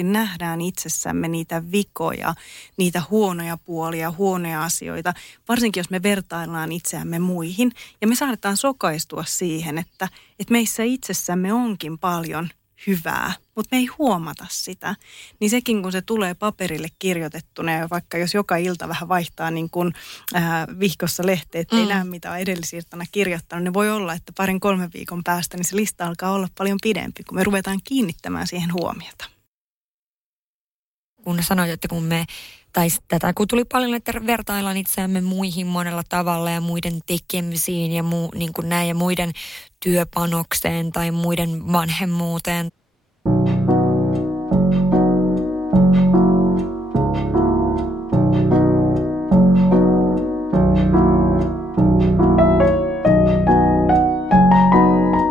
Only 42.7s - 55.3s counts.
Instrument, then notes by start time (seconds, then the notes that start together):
grand piano
43.25 B0 B1
43.68 B3 D#4 F#4
44.51 F#1 F#2
44.92 B3 D#4 F#4
45.73 F#1 F#2
46.13 A#3 E4 F#4
46.95 C#1 C#2
47.34 A#3 E4 F#4
48.12 B0 B1
48.51 B3 D#4 F#4
49.31 F#1 F#2
49.71 B3 D#4 F#4
50.53 B0 B1
50.93 A#3 E4 F#4
51.77 B0 B1
52.19 A#3 E4 F#4
52.38 E5
52.60 C#5
53.05 B0 B1 D#5
53.47 B3 D#4 F#4 G#5
53.89 F#5
54.31 F#1 F#2 G#5
54.51 A#5
54.72 B3 D#4 F#4 B5
55.13 A#5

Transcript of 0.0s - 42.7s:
nähdään itsessämme niitä vikoja, niitä huonoja puolia, huonoja asioita, varsinkin jos me vertaillaan itseämme muihin. Ja me saadaan sokaistua siihen, että, että meissä itsessämme onkin paljon hyvää, mutta me ei huomata sitä. Niin sekin, kun se tulee paperille kirjoitettuna ja vaikka jos joka ilta vähän vaihtaa niin kuin äh, vihkossa lehteet, mm. ei näe mitä on edellisiltana kirjoittanut, niin voi olla, että parin kolmen viikon päästä niin se lista alkaa olla paljon pidempi, kun me ruvetaan kiinnittämään siihen huomiota. Kun sanoit, että kun me tai tätä, kun tuli paljon, että vertaillaan itseämme muihin monella tavalla ja muiden tekemisiin ja, muu, niin kuin näin, ja muiden työpanokseen tai muiden vanhemmuuteen